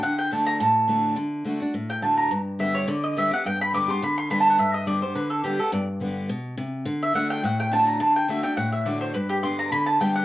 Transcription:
<<
  \new Staff \with { instrumentName = "Mandolin" } { \time 4/4 \key g \major \tempo 4 = 211 fis''8 g''8 a''8 bes''8 a''2 | r2 r8 g''8 a''8 bes''8 | r4 e''8 cis''8 d''8 ees''8 e''8 fis''8 | g''8 b''8 d'''8 c'''8 b''8 c'''8 \tuplet 3/2 { b''8 a''8 fis''8 } |
e''8 ees''8 d''8 c''8 b'8 a'8 g'8 a'8 | d''8 r2. r8 | r8 e''8 fis''8 g''8 fis''8 g''8 a''8 bes''8 | a''8 g''8 e''8 g''8 fis''8 e''8 d''8 c''8 |
b'8 g'8 c'''8 bes''8 b''8 a''8 g''8 fis''8 | }
  \new Staff \with { instrumentName = "Steel-string acoustic guitar" } { \time 4/4 \key g \major << { r4 <d a d' fis'>4 r4 <d a d' fis'>4 | r4 <d a d' fis'>8 <d' fis'>8 r4 <d a d' fis'>4 | r4 <d g b g'>4 r4 <d g b g'>8 <b g'>8 | r4 <d g b g'>8 <b g'>8 r4 <d g b g'>4 |
r4 <d g b g'>8 <b g'>8 r4 <d g b g'>8 <b g'>8 | r4 <d g b g'>4 r2 | r4 <d a d' fis'>4 r4 <d a d' fis'>4 | r4 <d a d' fis'>8 <d' fis'>8 r4 <d a d' fis'>4 |
r4 <d g b g'>4 r4 <d g b g'>4 | } \\ { d2 a,2 | d2 a,2 | g,2 d2 | g,2 d2 |
g,2 d2 | g,2 b,4 c4 | d2 a,2 | d2 a,2 |
g,2 d2 | } >> }
>>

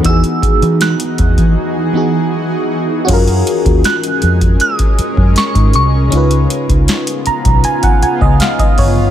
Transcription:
<<
  \new Staff \with { instrumentName = "Synth bell" } { \time 4/4 \key fis \major \tempo 4 = 79 e'''4 fis'''4 r2 | r4 fis'''4 dis'''4 cis'''8 cis'''8~ | cis'''4. r2 r8 | }
  \new Staff \with { instrumentName = "FM electric piano" } { \time 4/4 \key fis \major << { r1 | r1 | r4. ais''8 gis''16 fis''16 gis''16 dis''16 eis''16 dis''16 cis''8 | } \\ { <e b dis' fis' gis'>2~ <e b dis' fis' gis'>8 <e b dis' fis' gis'>4. | <cis' eis' fis' gis' ais'>1 | <cis cis' dis' eis' b'>1 | } >> }
  \new Staff \with { instrumentName = "Ambient pad" } { \time 4/4 \key fis \major <e dis' fis' gis'>1 | <gis cis' gis' ais'>1 | <cis b eis'>1 | }
  \new Staff \with { instrumentName = "Fingered electric bass" } { \clef bass \time 4/4 \key fis \major e,16 r8 e8 r16 e,16 e16 r2 | fis,8 r16 dis,16 r8 eis,8 r8. fis,16 r16 gis,16 bis,,8 | cis,8 r16 cis,16 r8. b,,16 r8. cis,16 r8 g,,8 | }
  \new DrumStaff \with { instrumentName = "Drums" } \drummode { \time 4/4 <hh bd>16 hh16 <hh bd>16 hh16 <hh sn>16 hh16 <hh bd>16 <hh bd>16 r4 r4 | <cymc hh bd>16 hh16 hh16 <hh bd>16 <hh sn>16 hh16 hh16 <hh bd>16 hh16 <hh bd>16 hh16 bd16 <hh sn>16 <hh bd>16 hh8 | hh16 hh16 hh16 <hh bd>16 <hh sn>16 hh16 hh16 <hh bd>16 hh16 <hh bd>16 hh16 bd16 <hh sn>16 <hh bd>16 <hho bd>8 | }
>>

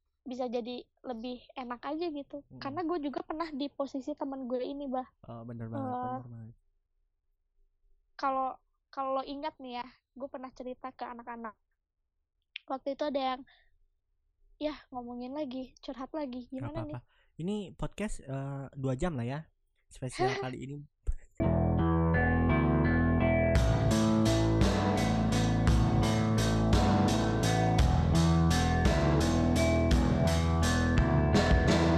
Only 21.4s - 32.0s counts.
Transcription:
<<
  \new Staff \with { instrumentName = "Clean electric guitar" } { \time 6/8 \key e \dorian \tempo 4. = 57 <e, b e'>8 e8 b8 e'8 b8 e'8 | a,8 e8 a8 b8 a8 b8 | a,8 e8 a8 b8 a8 b8 | e,8 e8 b8 e'8 b8 e'8 |
e,8 e8 b8 e'8 b8 e'8 | }
  \new Staff \with { instrumentName = "Picked electric bass" } { \clef bass \time 6/8 \key e \dorian e,,8 e,8 e,,8 d,8 e,,8 e,,8 | a,,8 a,8 a,,8 g,8 a,,8 a,,8 | a,,8 a,8 a,,8 g,8 a,,8 a,,8 | e,,8 e,8 e,,8 d,8 e,,8 e,,8 |
e,,8 e,8 e,,8 d,8 e,,8 e,8 | }
  \new DrumStaff \with { instrumentName = "Drums" } \drummode { \time 6/8 r4. r4. | <hh bd>8 hh8 hh8 <hh bd sn>8 hh8 hh8 | <hh bd>8 hh8 hh8 <hh bd sn>8 hh8 hh8 | <hh bd>8 hh8 hh8 <hh bd sn>8 hh8 hh8 |
<hh bd>8 hh8 hh8 bd8 sn16 bd16 sn8 | }
>>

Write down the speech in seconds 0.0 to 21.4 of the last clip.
bisa jadi lebih enak aja gitu Mm. karena gue juga pernah di posisi temen gue ini bah Oh, bener banget, Eh, bener banget. kalau kalau lo ingat nih ya gue pernah cerita ke anak-anak waktu itu ada yang ya ngomongin lagi curhat lagi gimana nih apa-apa. Ini podcast eh, dua jam lah ya. Spesial kali ini